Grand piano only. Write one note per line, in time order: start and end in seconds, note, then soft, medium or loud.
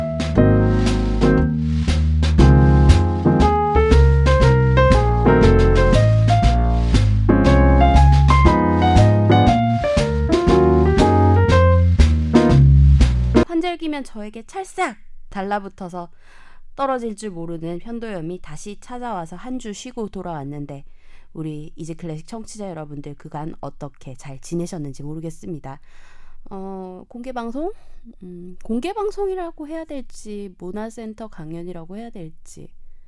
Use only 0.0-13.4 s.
0.00 0.33 E5 medium
0.36 1.15 D#3 medium
0.36 1.15 F#3 medium
0.36 1.15 A#3 medium
0.36 1.15 C4 medium
0.36 0.84 D#5 medium
1.21 1.35 D#3 medium
1.21 1.36 F#3 medium
1.21 1.36 A#3 medium
1.21 1.37 C4 medium
2.39 3.17 D#3 medium
2.39 3.17 F3 medium
2.39 3.18 G#3 medium
2.39 3.18 C4 medium
3.25 3.38 D#3 medium
3.25 3.39 F3 medium
3.25 3.39 G#3 medium
3.25 3.40 C4 medium
3.42 3.75 G#4 medium
3.76 3.90 A4 medium
3.92 4.25 A#4 medium
4.26 4.41 C5 medium
4.43 4.76 A#4 medium
4.77 4.92 C5 loud
4.95 5.27 G#4 medium
5.25 5.89 D#3 medium
5.25 5.89 F#3 medium
5.25 5.89 A3 medium
5.25 5.89 C4 medium
5.25 5.42 A#4 medium
5.43 5.77 A4 medium
5.77 5.92 C5 medium
5.95 6.28 D#5 medium
6.30 6.76 F5 medium
7.29 7.92 F3 medium
7.29 7.92 G#3 medium
7.29 7.92 C4 medium
7.29 7.92 C#4 medium
7.46 7.79 C#5 medium
7.80 7.95 F5 medium
7.96 8.29 G#5 medium
8.30 8.45 C6 medium
8.45 9.24 F3 medium
8.45 9.24 G#3 medium
8.45 9.24 B3 medium
8.45 9.24 D#4 medium
8.45 8.80 B5 medium
8.82 8.96 F#5 medium
8.98 9.31 D#5 medium
9.29 9.44 F3 medium
9.29 9.44 G#3 medium
9.29 9.45 B3 medium
9.29 9.45 D4 medium
9.29 9.46 F#5 loud
9.48 9.81 F5 medium
9.84 9.98 D5 medium
9.99 10.32 A#4 medium
10.29 10.31 E4 medium
10.33 10.48 F4 medium
10.48 10.79 F#3 medium
10.48 10.79 A#3 medium
10.48 10.80 C#4 medium
10.48 10.80 F4 medium
10.48 10.83 F#4 medium
10.85 10.99 G4 medium
10.98 11.29 F#3 medium
10.98 11.30 A#3 medium
10.98 11.30 C#4 medium
10.98 11.30 D#4 medium
10.98 11.34 G#4 medium
11.36 11.50 A#4 medium
11.52 11.72 C5 medium
12.33 12.48 A#3 medium
12.33 12.48 B3 medium
12.33 12.49 D#4 medium
12.33 12.49 F4 medium
13.34 13.43 A#3 medium
13.34 13.43 B3 medium
13.34 13.43 D#4 medium
13.34 13.43 F4 medium